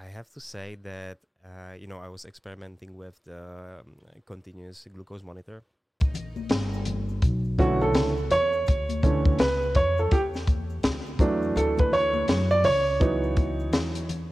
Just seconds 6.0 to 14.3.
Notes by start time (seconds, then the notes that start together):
Already playing: A#1 D#4
6.00 kick, closed hi-hat, shaker
6.14 closed hi-hat, low conga, shaker
6.36 high conga, shaker
6.50 G1, snare, closed hi-hat, shaker
6.73 shaker
6.86 closed hi-hat, high conga, low conga, shaker
7.09 shaker
7.22 B1, kick, closed hi-hat, shaker
7.45 shaker
7.58 D3 E3 A3 C#4 F#4, kick, closed hi-hat, high conga, shaker
7.81 A4, shaker
7.94 C#2, snare, closed hi-hat, shaker
8.17 shaker
8.30 E2 C#5, closed hi-hat, low conga, shaker
8.53 shaker
8.66 D2, kick, closed hi-hat, shaker
8.89 closed hi-hat, high conga, shaker
9.03 D3 E3 A3 C#4, kick, closed hi-hat, low conga, shaker
9.25 kick, high conga, shaker
9.38 C#2 B4, snare, closed hi-hat, shaker
9.62 shaker
9.75 F2 C#5, kick, closed hi-hat, low conga, shaker
9.97 A4, shaker
10.11 E2 G4, kick, closed hi-hat, shaker
10.34 snare, shaker
10.47 kick, closed hi-hat, high conga, shaker
10.70 shaker
10.83 D2, snare, closed hi-hat, shaker
11.06 shaker
11.19 E2 E3 F#3 A3 D4, kick, closed hi-hat, low conga, shaker
11.42 shaker
11.55 D2 A4, closed hi-hat, shaker
11.77 B4, kick, closed hi-hat, high conga, shaker
11.92 C#5, closed hi-hat, low conga, shaker
12.13 high conga, shaker
12.28 F#2, snare, closed hi-hat, shaker
12.51 D5, shaker
12.64 C#2 C#5, open hi-hat, low conga, shaker
12.87 shaker
13.00 E3 F#3 B3 D#4, kick, closed hi-hat, shaker
13.23 shaker
13.37 kick, closed hi-hat, high conga, shaker
13.59 shaker
13.73 E2, snare, closed hi-hat, shaker
13.95 closed hi-hat, shaker
14.09 closed hi-hat, low conga, shaker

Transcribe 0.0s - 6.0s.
I have to say that uh, you know I was experimenting with the um, continuous glucose monitor.